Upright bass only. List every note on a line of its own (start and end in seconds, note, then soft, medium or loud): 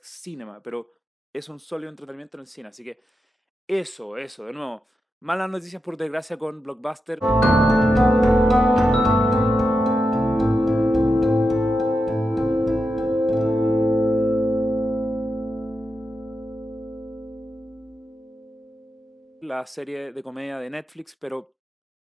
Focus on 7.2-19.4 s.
7.28 7.39 A1 medium
7.43 7.73 E1 loud
7.82 7.92 E1 medium
7.95 8.06 B1 medium
8.22 8.64 E1 medium
8.76 8.97 E1 loud
9.05 9.25 G1 medium
9.31 9.52 A1 medium
9.59 9.79 E2 medium
10.12 10.33 C2 medium
10.39 10.49 A1 medium
10.67 10.87 A1 medium
10.94 11.15 C2 medium
11.22 11.43 A1 medium
11.50 11.71 A1 medium
12.07 12.29 A2 medium
12.37 12.59 F#1 medium
12.66 12.78 A1 medium
12.96 13.08 F#1 medium
13.28 17.93 A1 medium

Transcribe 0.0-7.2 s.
cinema, pero es un sólido entretenimiento en el cine. Así que eso, eso, de nuevo. Malas noticias por desgracia con Blockbuster,